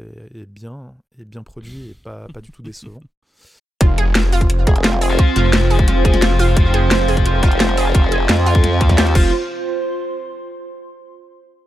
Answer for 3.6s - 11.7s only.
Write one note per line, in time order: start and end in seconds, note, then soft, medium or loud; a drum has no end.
3.81 4.66 F1 loud
3.81 9.11 C4 medium
3.81 3.88 F4 medium
3.81 9.11 F4 medium
3.81 9.14 F4 medium
3.81 9.11 C5 medium
3.81 kick loud
3.81 closed hi-hat loud
3.98 4.02 G#4 medium
3.98 closed hi-hat medium
4.05 9.15 C6 medium
4.15 4.20 F4 medium
4.15 snare loud
4.15 closed hi-hat loud
4.29 4.37 F4 loud
4.29 9.15 C5 medium
4.29 open hi-hat medium
4.41 kick medium
4.41 closed hi-hat soft
4.50 closed hi-hat loud
4.67 5.17 F1 loud
4.67 4.74 G#4 medium
4.67 kick loud
4.67 closed hi-hat medium
4.76 closed hi-hat soft
4.84 4.92 F4 medium
4.84 snare loud
4.84 closed hi-hat loud
4.93 snare soft
5.01 5.06 G#4 medium
5.01 open hi-hat medium
5.10 6.46 F4 medium
5.10 6.46 C5 medium
5.10 6.46 F5 loud
5.19 5.23 F4 medium
5.19 kick loud
5.19 closed hi-hat medium
5.36 6.55 F1 loud
5.36 5.40 F4 loud
5.36 closed hi-hat medium
5.53 snare loud
5.53 closed hi-hat loud
5.70 5.78 G#4 medium
5.70 open hi-hat medium
5.79 kick loud
5.79 closed hi-hat soft
5.88 5.95 F4 medium
5.88 snare soft
5.88 closed hi-hat medium
6.05 6.09 G#4 medium
6.05 kick loud
6.05 closed hi-hat medium
6.14 snare medium
6.14 closed hi-hat soft
6.22 6.27 F4 medium
6.22 snare loud
6.22 closed hi-hat medium
6.31 snare soft
6.39 6.44 F4 loud
6.39 open hi-hat medium
6.48 7.84 F4 medium
6.48 7.84 C5 medium
6.48 7.84 F5 medium
6.57 7.41 F1 loud
6.57 kick loud
6.57 closed hi-hat medium
6.74 6.81 G#4 medium
6.74 closed hi-hat medium
6.91 6.99 F4 medium
6.91 snare loud
6.91 closed hi-hat loud
7.08 7.13 G#4 medium
7.08 open hi-hat medium
7.17 kick medium
7.17 closed hi-hat soft
7.26 7.30 F4 medium
7.26 closed hi-hat medium
7.43 7.93 F1 medium
7.43 7.47 F4 loud
7.43 kick loud
7.43 closed hi-hat medium
7.52 closed hi-hat soft
7.60 snare loud
7.60 closed hi-hat medium
7.69 snare soft
7.77 7.85 G#4 medium
7.77 open hi-hat medium
7.86 9.14 F4 medium
7.86 9.14 C5 medium
7.86 9.14 F5 loud
7.94 8.28 F1 medium
7.94 8.02 F4 medium
7.94 kick loud
7.94 closed hi-hat medium
8.12 8.16 G#4 medium
8.12 closed hi-hat medium
8.29 8.90 F2 loud
8.29 8.33 F4 medium
8.29 snare loud
8.29 closed hi-hat medium
8.46 8.51 F4 loud
8.46 open hi-hat medium
8.55 kick loud
8.55 closed hi-hat soft
8.64 snare soft
8.64 closed hi-hat medium
8.81 8.92 F4 medium
8.81 kick loud
8.81 closed hi-hat medium
8.89 9.15 E2 loud
8.89 kick medium
8.89 snare medium
8.89 closed hi-hat soft
8.98 9.02 G4 medium
8.98 snare loud
8.98 closed hi-hat medium
9.07 snare soft
9.07 closed hi-hat soft
9.15 9.31 F1 loud
9.15 10.49 F4 medium
9.15 9.31 F4 loud
9.15 9.28 F4 medium
9.15 9.28 C5 medium
9.15 9.28 F5 medium
9.15 kick loud
9.15 crash medium
9.20 10.49 C5 medium
9.43 10.66 C6 medium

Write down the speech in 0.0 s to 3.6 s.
est, est bien, est bien produit et pas, pas du tout décevant.